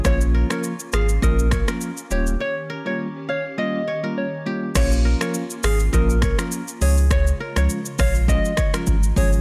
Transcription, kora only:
X:1
M:4/4
L:1/16
Q:"Swing 16ths" 1/4=102
K:Bbdor
V:1 name="Kora"
d z B d z2 f z e z d B z2 G z | d z B d z2 f z e z d B z2 G z | d z B d z2 f z e z d B z2 A z | d z B d z2 f z e z d B z2 A z |]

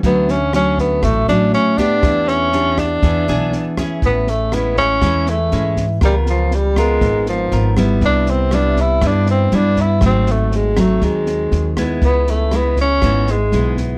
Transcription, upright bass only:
X:1
M:4/4
L:1/8
Q:1/4=120
K:Edor
V:1 name="Upright bass" clef=bass
D,,4 A,,, A,,, z2 | E,,4 E,, B,,, z2 | [K:C#phr] A,,,4 E,,2 G,,2 | C,,4 G,,,2 G,,,2 |
=C,,4 =G,,2 G,,2 | G,,,4 ^D,,2 D,,2 | C,,4 G,,,2 B,,,2 |]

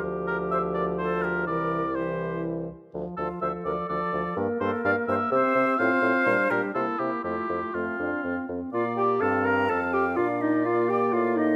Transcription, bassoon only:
X:1
M:3/4
L:1/8
Q:1/4=125
K:F
V:1 name="Bassoon" clef=bass
D,,6 | C,,4- C,, z | D,, D,, D,, D,, D,, D,, | G,, G,, G,, G,, C, C, |
A,, A,, B,, B,, C, C, | F,, F,, F,, F,, F,, F,, | [K:Bb] B,,2 G,,2 F,,2 | B,,4 A,,2 |]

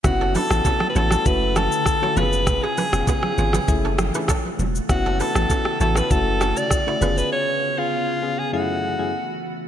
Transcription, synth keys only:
X:1
M:4/4
L:1/16
Q:1/4=99
K:F#m
V:1 name="Synth keys"
[B,CEF]3 [B,CEF]3 [B,CEF]2 [A,CEF]4- [A,CEF] [A,CEF] [B,C^EG]2- | [B,C^EG]3 [B,CEG]3 [B,CEG]2 [A,C=EG]3 [A,CEG] z4 | [B,CEF]3 [B,CEF]3 [B,CEF]2 [A,CEF]4- [A,CEF] [A,CEF] [B,C^EG]2- | [B,C^EG]3 [B,CEG]3 [B,CEG]2 [F,,A,C=EG]3 [F,,A,CEG] z4 |]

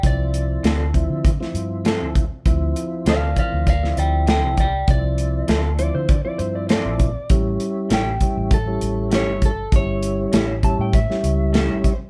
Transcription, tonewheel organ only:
X:1
M:4/4
L:1/16
Q:1/4=99
K:Dm
V:1 name="Tonewheel organ"
[F,CE]4- [F,CE] z [F,CE]2 z [F,CE]6 z | [F,CE]4- [F,CE] z [E,F,C]2 z [F,CE]6 z | [F,CE]4- [F,CE] z [F,CE]2 z [F,CE]6 z | [G,^CE]4- [G,CE] z [G,CE]2 z [G,CE]6 z |
[G,^CE]4- [G,CE] z [G,CE]2 z [G,CE]6 z |]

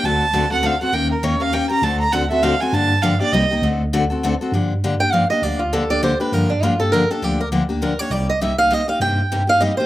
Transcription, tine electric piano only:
X:1
M:3/4
L:1/8
Q:"Swing" 1/4=201
K:Gm
V:1 name="Tine electric piano" clef=bass
D,,6 | E,,6 | D,,6 | G,,4 C,,2 |
D,,6 | G,,6 | D,,6 | G,,6 |
D,,6 | C,,6 | G,,6 |]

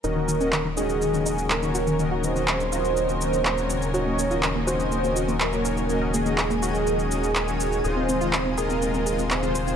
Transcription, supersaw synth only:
X:1
M:4/4
L:1/16
Q:1/4=123
K:Ebdor
V:1 name="Supersaw synth"
[E,DGe]3 [E,DGe] z2 [E,DGe]4 [E,DGe] z2 [E,DGd]3 | [E,DGe]3 [E,DGe] z2 [E,DGe]4 [E,DGe] z2 [E,DGd]3 | [E,DGe]3 [E,DGe] z2 [E,DGe]4 [E,DGe] z2 [E,DGd]3 | [E,DGe]3 [E,DGe] z2 [E,DGe]4 [E,DGe] z2 [E,DGd]3 |
[E,A,Fe]3 [E,A,Fe] z2 [E,A,Fe]4 [E,A,Fe] z2 [E,A,Fc]3 |]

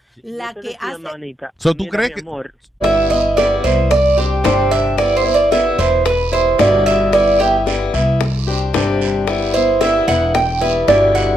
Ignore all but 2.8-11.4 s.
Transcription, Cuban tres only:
X:1
M:4/4
L:1/8
Q:1/4=112
K:G
V:1 name="Cuban tres"
e _e d c d G c =e | (3d c d e c B c d e | d G z6 | z c e f g B d f |]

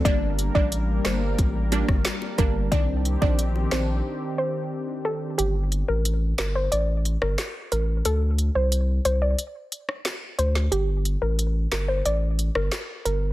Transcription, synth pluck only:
X:1
M:4/4
L:1/16
Q:1/4=90
K:Gm
V:1 name="Synth pluck"
d2 z d z2 c z6 z B z | d z2 d z2 c z3 c z3 A z | G z2 B z2 B c d z2 B z2 B z | A z2 c z2 c d z6 c z |
G z2 B z2 B c d z2 B z2 B z |]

